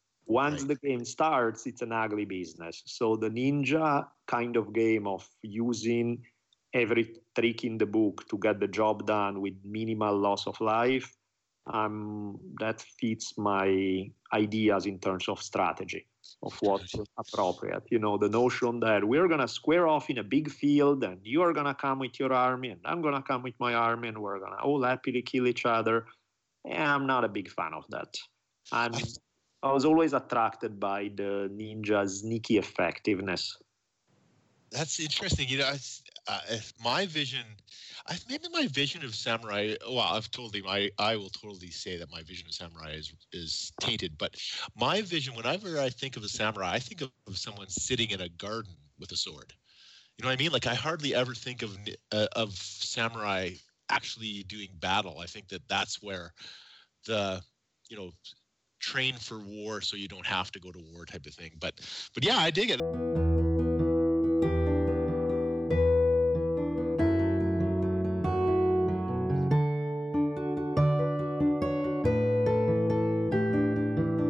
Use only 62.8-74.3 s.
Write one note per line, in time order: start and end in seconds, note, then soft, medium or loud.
62.80 63.14 E2 medium
62.80 63.78 E3 soft
62.80 62.92 B3 soft
62.80 64.43 E4 medium
62.93 63.14 B3 soft
63.15 64.43 E2 medium
63.15 63.36 B3 soft
63.38 63.58 B3 soft
63.59 64.22 B3 soft
63.79 65.07 E3 soft
64.24 64.39 B3 soft
64.42 65.70 E2 medium
64.42 65.28 G4 loud
64.66 66.56 D4 soft
64.87 66.76 B3 soft
65.08 66.34 E3 soft
65.29 65.70 G4 soft
65.70 66.98 E2 medium
65.70 66.98 B4 medium
66.35 66.98 E3 medium
66.57 66.93 D4 soft
66.78 66.93 B3 soft
66.98 68.23 F#2 medium
66.98 67.60 F#3 soft
66.98 67.19 A3 soft
66.98 68.46 E4 medium
67.19 67.40 A3 soft
67.40 67.82 A3 soft
67.60 68.87 F#3 soft
67.82 68.04 A3 soft
68.04 70.36 A3 soft
68.24 69.46 F#2 medium
68.24 69.51 F#4 medium
68.47 69.47 E4 soft
68.88 69.46 F#3 medium
69.08 69.29 B2 soft
69.30 69.51 C#3 medium
69.51 70.76 D3 medium
69.51 70.98 A4 medium
70.14 71.40 D4 medium
70.36 70.56 F#4 soft
70.57 71.18 F#4 soft
70.77 71.99 D3 medium
70.77 71.61 D5 medium
70.99 71.99 B4 soft
71.19 71.83 F#4 soft
71.40 72.67 D4 medium
71.62 72.04 C#5 medium
71.84 72.00 F#4 soft
72.04 73.30 A2 medium
72.04 73.32 B4 loud
72.46 72.89 A4 medium
72.68 73.96 E3 soft
72.90 73.32 A4 medium
73.31 74.30 A2 medium
73.31 74.30 G4 medium
73.53 73.75 D4 soft
73.76 74.17 D4 soft
73.97 74.30 E3 medium
74.18 74.30 D4 soft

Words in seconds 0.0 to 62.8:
Once right. the game starts, it's an ugly business. So the ninja kind of game of using every trick in the book to get the job done with minimal loss of life, um, that fits my ideas in terms of strategy of what's appropriate. You know, the notion that we're going to square off in a big field and you are going to come with your army and I'm going to come with my army and we're going to all happily kill each other. Yeah, I'm not a big fan of that. I'm, I was always attracted by the ninja sneaky effectiveness. That's interesting. You know, I, uh, my vision, I, maybe my vision of samurai. Well, I've totally, I, I will totally say that my vision of samurai is is tainted. But my vision, whenever I think of a samurai, I think of, of someone sitting in a garden with a sword. You know what I mean? Like I hardly ever think of uh, of samurai actually doing battle. I think that that's where the you know train for war so you don't have to go to war type of thing. But but yeah, I dig it.